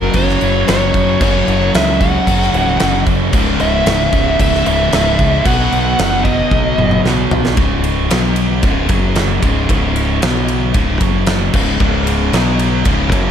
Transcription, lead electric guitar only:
0.00 0.17 A#4 medium
0.16 0.68 C#5 loud
0.69 1.21 C#5 medium
1.22 1.71 C#5 loud
1.75 1.99 E5 loud
2.01 3.03 F#5 medium
3.61 4.40 E5 loud
4.41 4.65 E5 loud
4.67 5.49 E5 loud
5.46 6.28 F#5 loud
6.24 7.00 D#5 medium

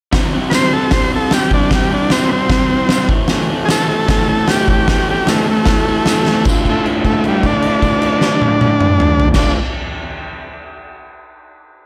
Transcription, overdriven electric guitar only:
0.12 0.33 C3 medium
0.12 0.34 G3 medium
0.12 0.34 C4 loud
0.33 0.53 C3 medium
0.33 0.53 G3 medium
0.33 0.54 C4 loud
0.53 0.71 C3 medium
0.53 0.72 G3 medium
0.53 0.74 C4 loud
0.73 0.91 C3 medium
0.73 0.91 G3 medium
0.73 0.92 C4 medium
0.92 1.11 C3 medium
0.92 1.12 G3 loud
0.92 1.13 C4 loud
1.12 1.30 C3 medium
1.12 1.32 G3 medium
1.12 1.32 C4 medium
1.32 1.51 C3 loud
1.32 1.52 G3 loud
1.32 1.53 C4 loud
1.52 1.70 C3 medium
1.52 1.71 G3 medium
1.52 1.73 C4 medium
1.71 1.89 C3 medium
1.71 1.90 G3 loud
1.71 1.90 C4 loud
1.90 2.09 C3 medium
1.90 2.09 G3 medium
1.90 2.10 C4 loud
2.10 2.28 C3 medium
2.10 2.29 G3 loud
2.10 2.30 C4 loud
2.29 2.47 C3 medium
2.29 2.48 G3 loud
2.29 2.49 C4 medium
2.49 2.69 C3 loud
2.49 2.70 G3 medium
2.49 2.71 C4 loud
2.70 2.88 C3 medium
2.70 2.88 G3 medium
2.70 2.89 C4 medium
2.89 3.08 C3 loud
2.89 3.08 G3 loud
2.89 3.09 C4 loud
3.10 3.28 A2 loud
3.10 3.29 E3 loud
3.10 3.30 A3 loud
3.29 3.48 A2 medium
3.29 3.49 E3 loud
3.29 3.49 A3 loud
3.49 3.68 A2 medium
3.49 3.68 E3 medium
3.49 3.70 A3 loud
3.68 3.87 A2 medium
3.68 3.88 E3 loud
3.68 3.89 A3 medium
3.87 4.06 A2 medium
3.87 4.08 E3 medium
3.87 4.09 A3 loud
4.08 4.25 A2 loud
4.08 4.26 E3 loud
4.08 4.28 A3 loud
4.26 4.46 A2 medium
4.26 4.47 E3 medium
4.26 4.49 A3 loud
4.47 4.66 A2 loud
4.47 4.67 E3 medium
4.47 4.69 A3 loud
4.67 4.86 A2 medium
4.67 4.86 E3 loud
4.67 4.87 A3 loud
4.87 5.06 A2 medium
4.87 5.07 E3 loud
4.87 5.08 A3 loud
5.07 5.25 A2 medium
5.07 5.25 E3 medium
5.07 5.26 A3 loud
5.26 5.44 A2 medium
5.26 5.46 E3 loud
5.26 5.46 A3 loud
5.46 5.65 A2 medium
5.46 5.66 E3 medium
5.46 5.66 A3 medium
5.66 5.84 A2 loud
5.66 5.86 E3 medium
5.66 5.87 A3 loud
5.86 6.04 A2 medium
5.86 6.05 E3 medium
5.86 6.07 A3 loud
6.05 6.25 A2 loud
6.05 6.25 E3 loud
6.05 6.26 A3 loud
6.26 6.45 A2 medium
6.26 6.45 E3 medium
6.26 6.46 A3 medium
6.45 9.34 D2 loud
6.45 9.36 A2 medium
6.45 9.36 D3 loud
6.45 9.37 A3 loud
6.50 9.37 F4 loud
9.34 9.53 D2 loud
9.34 9.54 A2 loud
9.34 9.54 D3 loud
9.34 9.55 A3 loud
9.34 9.55 F4 loud

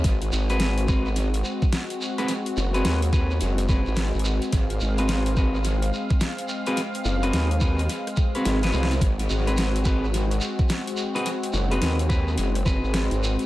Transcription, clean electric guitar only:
0.50 0.86 C4 medium
0.50 0.86 F#4 medium
0.50 0.86 G#4 medium
0.50 0.86 B4 medium
0.88 1.08 C4 medium
0.88 1.08 F#4 medium
0.88 1.08 G#4 medium
0.88 1.08 B4 loud
2.18 2.32 C4 medium
2.18 2.32 F#4 medium
2.18 2.32 G#4 medium
2.18 2.32 B4 loud
2.74 3.00 C4 medium
2.74 3.00 F#4 medium
2.74 3.00 G#4 medium
2.74 3.00 B4 loud
3.13 3.32 C4 medium
3.13 3.32 F#4 medium
3.13 3.32 G#4 medium
3.13 3.32 B4 medium
3.69 4.95 C4 medium
3.69 4.95 F#4 medium
3.69 4.95 G#4 medium
3.69 4.95 B4 medium
4.99 5.35 C4 medium
4.99 5.35 F#4 medium
4.99 5.35 G#4 medium
4.99 5.35 B4 medium
5.37 5.57 C4 medium
5.37 5.57 F#4 medium
5.37 5.57 G#4 medium
5.37 5.57 B4 loud
6.67 6.80 C4 medium
6.67 6.80 F#4 medium
6.67 6.80 G#4 medium
6.67 6.80 B4 loud
7.23 7.49 C4 medium
7.23 7.49 F#4 medium
7.23 7.49 G#4 medium
7.23 7.49 B4 loud
7.62 7.81 C4 medium
7.62 7.81 F#4 medium
7.62 7.81 G#4 medium
7.62 7.81 B4 medium
8.35 8.59 C4 medium
8.35 8.59 F#4 medium
8.35 8.59 G#4 medium
8.35 8.59 B4 loud
8.63 8.71 C4 medium
8.63 8.71 F#4 medium
8.63 8.71 G#4 medium
8.63 8.71 B4 medium
8.73 8.93 C4 medium
8.73 8.93 F#4 medium
8.73 8.93 G#4 medium
8.73 8.93 B4 medium
9.47 9.83 C4 medium
9.47 9.83 F#4 medium
9.47 9.83 G#4 medium
9.47 9.83 B4 medium
9.86 10.05 C4 medium
9.86 10.05 F#4 medium
9.86 10.05 G#4 medium
9.86 10.05 B4 loud
11.15 11.29 C4 medium
11.15 11.29 F#4 medium
11.15 11.29 G#4 medium
11.15 11.29 B4 loud
11.71 11.97 C4 medium
11.71 11.97 F#4 medium
11.71 11.97 G#4 medium
11.71 11.97 B4 loud
12.09 12.29 C4 medium
12.09 12.29 F#4 medium
12.09 12.29 G#4 medium
12.09 12.29 B4 loud
12.66 13.46 C4 medium
12.66 13.46 F#4 medium
12.66 13.46 G#4 medium
12.66 13.46 B4 medium

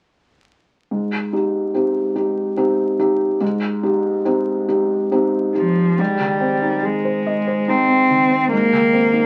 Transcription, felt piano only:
0.91 1.32 G#2 soft
1.33 1.71 D#4 soft
1.33 1.71 G4 soft
1.74 2.12 C4 soft
1.74 2.13 D#4 soft
1.74 2.13 G4 soft
2.15 2.54 D#4 soft
2.15 2.54 G4 soft
2.57 2.95 C4 soft
2.57 2.95 D#4 soft
2.57 2.96 G4 soft
2.99 3.37 D#4 soft
2.99 3.37 G4 soft
3.41 3.81 G#2 soft
3.83 4.22 D#4 soft
3.83 4.22 G4 soft
4.25 4.64 C4 soft
4.25 4.65 D#4 soft
4.25 4.65 G4 soft
4.68 5.08 D#4 soft
4.68 5.08 G4 soft
5.12 5.52 C4 soft
5.12 5.52 D#4 soft
5.12 5.52 G4 soft
5.54 5.94 D#4 soft
5.54 5.95 G4 soft
5.98 8.47 G#2 soft
6.20 6.54 D#3 soft
6.41 6.75 C4 soft
6.62 6.96 D#4 soft
6.83 7.17 G#4 soft
7.05 7.39 C5 soft
7.27 7.60 D#5 soft
7.47 7.81 C5 soft
7.68 8.01 D#4 soft
7.88 8.22 C4 soft
8.10 8.43 D#3 soft
8.31 8.65 C4 soft
8.52 9.25 G#2 soft
8.73 9.06 D#3 soft
8.93 9.25 C4 soft
9.13 9.25 D#4 soft

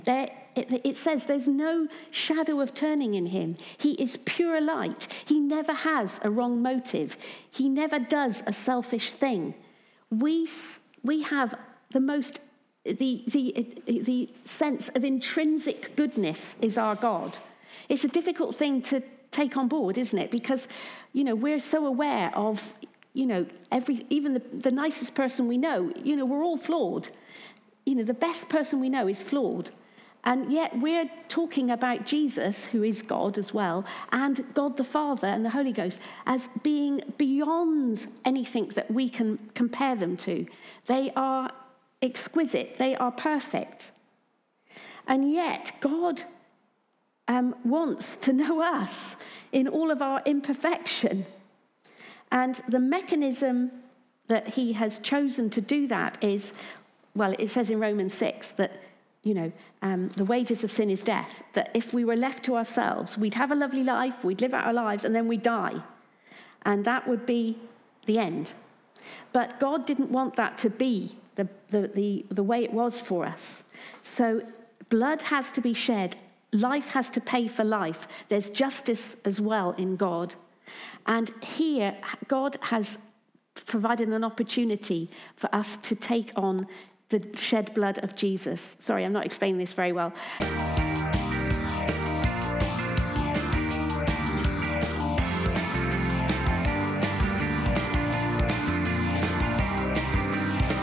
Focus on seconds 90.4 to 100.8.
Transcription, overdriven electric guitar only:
90.40 91.14 G3 medium
90.40 91.15 A#3 medium
90.40 90.58 D#4 medium
90.59 90.94 D#4 medium
90.78 91.70 D#3 medium
90.95 91.49 D#4 medium
91.15 91.89 A#3 medium
91.33 91.68 G3 medium
91.51 92.05 D#4 medium
91.69 92.24 G3 medium
91.89 92.61 A#3 medium
92.06 92.25 D#4 medium
92.24 93.16 A#2 medium
92.44 92.96 D4 medium
92.62 93.33 C4 medium
92.79 93.14 F3 medium
92.98 93.53 D4 medium
93.15 93.53 F3 medium
93.35 93.53 C4 medium
93.53 93.70 D#3 medium
93.71 94.63 D#3 medium
93.89 94.43 D4 medium
94.08 94.80 A#3 medium
94.26 94.63 G3 medium
94.44 94.98 D4 medium
94.64 95.17 G3 medium
94.81 95.18 A#3 medium
94.99 95.18 D4 medium
95.17 95.53 F2 loud
95.17 95.53 C3 loud
95.17 95.54 F3 loud
95.17 95.54 A3 medium
95.17 95.54 C4 loud
95.54 95.71 F2 medium
95.54 95.72 C3 medium
95.54 95.72 F3 medium
95.54 95.72 A3 loud
95.54 95.73 C4 medium
95.73 95.89 F2 medium
95.73 95.89 C3 loud
95.73 95.90 F3 medium
95.73 95.90 A3 loud
95.73 95.91 C4 medium
95.90 96.26 F2 loud
95.90 96.27 C3 medium
95.90 96.28 F3 loud
95.90 96.28 A3 loud
95.90 96.28 C4 loud
96.27 96.45 F2 medium
96.27 96.46 C3 medium
96.27 96.46 F3 medium
96.27 96.46 A3 medium
96.27 96.46 C4 loud
96.46 96.64 F2 medium
96.46 96.64 C3 medium
96.46 96.64 F3 medium
96.46 96.64 A3 loud
96.46 96.64 C4 loud
96.65 97.00 G2 medium
96.65 97.01 D3 medium
96.65 97.01 G3 loud
96.65 97.02 A#3 loud
96.65 97.03 D4 loud
97.01 97.19 G2 medium
97.01 97.19 D3 medium
97.01 97.19 G3 medium
97.01 97.20 A#3 loud
97.01 97.21 D4 loud
97.20 97.37 G2 medium
97.20 97.37 D3 loud
97.20 97.38 G3 loud
97.20 97.38 A#3 loud
97.20 97.39 D4 loud
97.38 97.74 G2 loud
97.38 97.74 D3 loud
97.38 97.75 G3 loud
97.38 97.75 A#3 loud
97.38 97.75 D4 loud
97.75 97.93 G2 medium
97.75 97.93 D3 medium
97.75 97.93 G3 medium
97.75 97.93 A#3 loud
97.75 97.93 D4 loud
97.93 98.11 A#2 loud
97.93 98.12 D3 loud
97.93 98.11 F3 loud
97.93 98.12 A#3 loud
97.93 98.12 D4 loud
98.12 98.48 A#2 loud
98.12 98.48 D3 loud
98.12 98.48 F3 loud
98.12 98.49 A#3 loud
98.12 98.49 D4 medium
98.49 98.65 A#2 medium
98.49 98.65 D3 medium
98.49 98.66 F3 loud
98.49 98.66 A#3 loud
98.49 98.66 D4 loud
98.66 98.83 A#2 loud
98.66 98.84 D3 medium
98.66 98.84 F3 loud
98.66 98.84 A#3 loud
98.66 98.85 D4 loud
98.84 99.20 A#2 loud
98.84 99.21 D3 loud
98.84 99.21 F3 loud
98.84 99.22 A#3 loud
98.84 99.22 D4 loud
99.21 99.40 A#2 loud
99.21 99.41 D3 loud
99.21 99.42 F3 loud
99.21 99.41 A#3 loud
99.21 99.42 D4 loud
99.41 99.58 A#2 medium
99.41 99.58 D3 medium
99.41 99.59 F3 loud
99.41 99.59 A#3 loud
99.41 99.59 D4 loud
99.59 99.95 C3 medium
99.59 99.96 G3 medium
99.59 99.96 C4 loud
99.59 99.96 D#4 loud
99.96 100.13 C3 medium
99.96 100.14 G3 medium
99.96 100.15 C4 medium
99.96 100.15 D#4 loud
100.14 100.32 C3 medium
100.14 100.33 G3 medium
100.14 100.33 C4 loud
100.14 100.33 D#4 loud
100.33 100.69 C3 loud
100.33 100.70 G3 loud
100.33 100.70 C4 loud
100.33 100.70 D#4 loud
100.70 100.83 C3 medium
100.70 100.83 G3 loud
100.70 100.83 C4 medium
100.70 100.83 D#4 loud

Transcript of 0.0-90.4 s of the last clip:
There, it, it says there's no shadow of turning in him. He is pure light. He never has a wrong motive, he never does a selfish thing. We, we have the most the, the, the sense of intrinsic goodness is our God. It's a difficult thing to take on board, isn't it? Because, you know, we're so aware of, you know, every, even the, the nicest person we know, you know, we're all flawed. You know, the best person we know is flawed. And yet we're talking about Jesus, who is God as well, and God the Father and the Holy Ghost as being beyond anything that we can compare them to. They are exquisite, they are perfect. And yet God um, wants to know us in all of our imperfection. And the mechanism that he has chosen to do that is, well, it says in Romans 6 that, you know, um, the wages of sin is death. That if we were left to ourselves, we'd have a lovely life, we'd live out our lives, and then we'd die. and that would be the end. But God didn't want that to be the, the, the, the way it was for us. So blood has to be shed, life has to pay for life. There's justice as well in God. And here, God has provided an opportunity for us to take on the shed blood of Jesus. Sorry, I'm not explaining this very well.